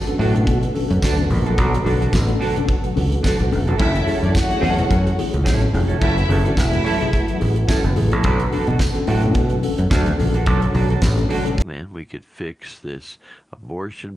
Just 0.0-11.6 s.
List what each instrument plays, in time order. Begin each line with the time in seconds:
Already playing: tonewheel organ D3 F#3 A3 B3 F#4
0.07 tine electric piano C#4 D4 A4, muted clean electric guitar stroke, closed hi-hat, muted conga
0.19 fingered electric bass A2, tine electric piano B2 F#3, clean electric guitar D4 F#4 A4, open hi-hat
0.34 tine electric piano C#4 D4 A4, muted clean electric guitar stroke, closed hi-hat, low conga
0.46 fingered electric bass B2, tine electric piano D4 A4, muted clean electric guitar stroke, kick, closed hi-hat
0.62 tine electric piano B2 F#3, muted clean electric guitar stroke, closed hi-hat, muted conga
0.74 tine electric piano C#4 D4 A4, open hi-hat, high conga
0.90 fingered electric bass F#2, muted clean electric guitar stroke, closed hi-hat
1.02 fingered electric bass D2, clean electric guitar D4 F#4 A4, kick, snare, closed hi-hat, tambourine
1.17 tine electric piano C#4 D4 A4, muted clean electric guitar stroke, closed hi-hat, muted conga, high conga
1.30 fingered electric bass A#1, muted clean electric guitar stroke, open hi-hat, low conga
1.45 tine electric piano B2 F#3, clean electric guitar D4 F#4 A4, closed hi-hat
1.58 fingered electric bass B1, tine electric piano B2 F#3, clean electric guitar D4 F#4 A4, kick, closed hi-hat
1.73 muted clean electric guitar stroke, closed hi-hat
1.85 fingered electric bass B1, clean electric guitar D4 F#4 A4, tine electric piano D4 A4, open hi-hat, high conga
2.00 clean electric guitar D4 F#4 A4, closed hi-hat, high conga
2.13 fingered electric bass A1, kick, snare, closed hi-hat, tambourine, muted conga
2.28 tine electric piano C#4 D4 A4, muted clean electric guitar stroke, closed hi-hat, muted conga
2.40 tine electric piano B2 F#3, clean electric guitar D4 F#4 A4, open hi-hat
2.56 tine electric piano C#4 D4 A4, muted clean electric guitar stroke, closed hi-hat, low conga
2.68 tine electric piano D4 A4, muted clean electric guitar stroke, kick, closed hi-hat, muted conga
2.83 tine electric piano B2 F#3, muted clean electric guitar stroke, closed hi-hat
2.96 fingered electric bass C#2, tine electric piano C#4 D4 A4, open hi-hat, high conga
3.12 muted clean electric guitar stroke, closed hi-hat
3.23 tine electric piano B2 F#3, clean electric guitar D4 F#4 A4, kick, snare, closed hi-hat, tambourine, muted conga
3.39 fingered electric bass B1, muted clean electric guitar stroke, closed hi-hat, high conga
3.51 fingered electric bass E1, tine electric piano C#4 D4 A4, muted clean electric guitar stroke, open hi-hat, low conga
3.67 fingered electric bass F1, tine electric piano D4 A4, clean electric guitar D4 F#4 A4, closed hi-hat
3.78 fingered electric bass F#1, tonewheel organ E3 C#4 F#4, tine electric piano F#3, clean electric guitar C#4 E4 A4, string section E4 E5, kick, closed hi-hat
3.93 muted clean electric guitar stroke, closed hi-hat, muted conga
4.06 clean electric guitar C#4 E4 A4, tine electric piano E4 G#4, open hi-hat, high conga
4.21 fingered electric bass F#2, clean electric guitar C#4 E4 A4, string section D4 D5, closed hi-hat, high conga
4.35 string section F#4 F#5, kick, snare, closed hi-hat, tambourine, muted conga
4.49 tine electric piano A3 E4 G#4, muted clean electric guitar stroke, closed hi-hat, muted conga
4.60 fingered electric bass E2, tine electric piano F#3, clean electric guitar C#4 E4 A4, open hi-hat
4.77 tine electric piano A3 E4 G#4, muted clean electric guitar stroke, closed hi-hat, low conga
4.89 fingered electric bass F#2, tine electric piano E4 G#4, muted clean electric guitar stroke, kick, closed hi-hat, muted conga
5.04 tine electric piano F#3, muted clean electric guitar stroke, closed hi-hat, muted conga
5.18 tine electric piano A3 E4 G#4, open hi-hat, high conga
5.32 fingered electric bass C#2, muted clean electric guitar stroke, closed hi-hat
5.44 fingered electric bass A1, tine electric piano F#3, clean electric guitar C#4 E4 A4, kick, snare, closed hi-hat, tambourine
5.60 muted clean electric guitar stroke, closed hi-hat, high conga
5.73 fingered electric bass F1, tine electric piano A3 E4 G#4, muted clean electric guitar stroke, open hi-hat, low conga
5.88 clean electric guitar C#4 E4 A4, tine electric piano E4 G#4, closed hi-hat
6.00 fingered electric bass F#1, tine electric piano F#3, tonewheel organ B3, clean electric guitar C#4 E4 A4, string section E4 E5, kick, closed hi-hat
6.17 muted clean electric guitar stroke, closed hi-hat, muted conga
6.28 fingered electric bass F#1, clean electric guitar C#4 E4 A4, tine electric piano E4 G#4, open hi-hat, high conga
6.45 clean electric guitar C#4 E4 A4, string section D4 D5, closed hi-hat, high conga
6.57 fingered electric bass E1, string section E4 E5, kick, snare, closed hi-hat, tambourine
6.72 tine electric piano A3 E4 G#4, muted clean electric guitar stroke, closed hi-hat
6.84 tine electric piano F#3, clean electric guitar C#4 E4 A4, open hi-hat
7.00 tine electric piano A3 E4 G#4, muted clean electric guitar stroke, closed hi-hat, low conga
7.12 tine electric piano E4 G#4, muted clean electric guitar stroke, kick, closed hi-hat
7.27 tine electric piano F#3, muted clean electric guitar stroke, closed hi-hat
7.40 fingered electric bass A1, tine electric piano A3 E4 G#4, open hi-hat, high conga
7.56 muted clean electric guitar stroke, closed hi-hat
7.67 tine electric piano F#3, clean electric guitar C#4 E4 A4, kick, snare, closed hi-hat, tambourine
7.83 fingered electric bass F#1, muted clean electric guitar stroke, closed hi-hat, muted conga, high conga
7.96 fingered electric bass A1, tine electric piano A3 E4 G#4, muted clean electric guitar stroke, open hi-hat, low conga
8.11 fingered electric bass A#1, clean electric guitar C#4 E4 A4, tine electric piano E4 G#4, closed hi-hat
8.23 fingered electric bass B1, tine electric piano B2 F#3, tonewheel organ D3 F#3 A3 B3, clean electric guitar D4 F#4 A4, kick, closed hi-hat, muted conga
8.40 muted clean electric guitar stroke, closed hi-hat, muted conga
8.52 tine electric piano D4 A4, clean electric guitar D4 F#4 A4, open hi-hat, high conga
8.67 fingered electric bass B2, clean electric guitar D4 F#4 A4, closed hi-hat, high conga
8.79 kick, snare, closed hi-hat, tambourine
8.94 tine electric piano C#4 D4 A4, muted clean electric guitar stroke, closed hi-hat, muted conga
9.07 fingered electric bass A2, tine electric piano B2 F#3, clean electric guitar D4 F#4 A4, open hi-hat
9.22 tine electric piano C#4 D4 A4, muted clean electric guitar stroke, closed hi-hat, low conga
9.34 fingered electric bass B2, muted clean electric guitar stroke, kick, closed hi-hat, muted conga
9.50 tine electric piano B2 F#3, muted clean electric guitar stroke, closed hi-hat, muted conga
9.63 tine electric piano C#4 D4 A4, open hi-hat, high conga
9.78 fingered electric bass F#2, muted clean electric guitar stroke, closed hi-hat
9.90 fingered electric bass D2, tine electric piano B2 F#3, clean electric guitar D4 F#4 A4, kick, snare, closed hi-hat, tambourine
10.06 closed hi-hat, muted conga, high conga
10.18 fingered electric bass A#1, tine electric piano C#4 D4 A4, muted clean electric guitar stroke, open hi-hat, low conga
10.34 tine electric piano D4 A4, clean electric guitar D4 F#4 A4, closed hi-hat
10.45 fingered electric bass B1, tine electric piano B2 F#3, clean electric guitar D4 F#4 A4, kick, closed hi-hat
10.49 tonewheel organ C#4
10.61 muted clean electric guitar stroke, closed hi-hat, muted conga
10.73 fingered electric bass B1, tine electric piano D4 A4, clean electric guitar D4 F#4 A4, open hi-hat, high conga
10.90 clean electric guitar D4 F#4 A4, closed hi-hat, high conga
11.02 fingered electric bass A1, kick, snare, closed hi-hat, tambourine, muted conga
11.16 tine electric piano C#4 D4 A4, muted clean electric guitar stroke, closed hi-hat
11.29 tine electric piano B2 F#3, clean electric guitar D4 F#4 A4, open hi-hat, low conga
11.44 tine electric piano C#4 D4 A4, muted clean electric guitar stroke, closed hi-hat, low conga
11.56 tine electric piano D4 A4, muted clean electric guitar stroke, kick, muted conga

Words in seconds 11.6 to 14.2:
man, we could fix this abortion